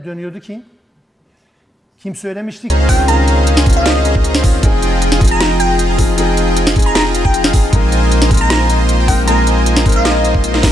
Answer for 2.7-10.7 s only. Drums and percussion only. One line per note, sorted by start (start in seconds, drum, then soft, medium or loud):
2.89 kick medium
2.89 open hi-hat medium
3.08 closed hi-hat medium
3.28 closed hi-hat medium
3.47 closed hi-hat medium
3.57 snare medium
3.66 kick loud
3.66 closed hi-hat soft
3.70 closed hi-hat medium
3.73 closed hi-hat medium
3.86 snare loud
3.86 closed hi-hat medium
4.05 closed hi-hat medium
4.15 kick medium
4.24 closed hi-hat medium
4.35 snare medium
4.44 kick loud
4.44 open hi-hat loud
4.63 kick loud
4.63 closed hi-hat medium
4.82 closed hi-hat medium
5.02 closed hi-hat medium
5.12 snare medium
5.21 kick loud
5.21 closed hi-hat soft
5.24 closed hi-hat medium
5.28 closed hi-hat medium
5.40 snare loud
5.40 closed hi-hat medium
5.60 closed hi-hat medium
5.79 closed hi-hat medium
5.99 kick medium
5.99 open hi-hat medium
6.18 closed hi-hat medium
6.37 closed hi-hat medium
6.57 closed hi-hat medium
6.67 snare medium
6.76 kick loud
6.76 closed hi-hat soft
6.79 closed hi-hat medium
6.82 closed hi-hat medium
6.95 snare loud
6.95 closed hi-hat medium
7.15 closed hi-hat medium
7.25 kick medium
7.34 closed hi-hat medium
7.44 snare medium
7.53 kick loud
7.53 open hi-hat loud
7.73 kick loud
7.73 closed hi-hat medium
7.92 closed hi-hat medium
8.12 closed hi-hat medium
8.22 snare medium
8.31 kick loud
8.31 closed hi-hat soft
8.34 closed hi-hat medium
8.37 closed hi-hat medium
8.50 snare loud
8.50 closed hi-hat medium
8.70 closed hi-hat medium
8.89 closed hi-hat medium
9.08 kick medium
9.08 open hi-hat loud
9.28 closed hi-hat medium
9.47 closed hi-hat medium
9.66 closed hi-hat medium
9.77 snare medium
9.86 kick loud
9.86 closed hi-hat soft
9.89 closed hi-hat medium
9.92 closed hi-hat medium
10.05 snare loud
10.05 closed hi-hat medium
10.25 closed hi-hat medium
10.35 kick medium
10.44 closed hi-hat medium
10.54 snare medium
10.63 kick loud
10.63 snare medium
10.63 open hi-hat loud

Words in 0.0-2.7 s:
dönüyordu ki? Kim söylemişti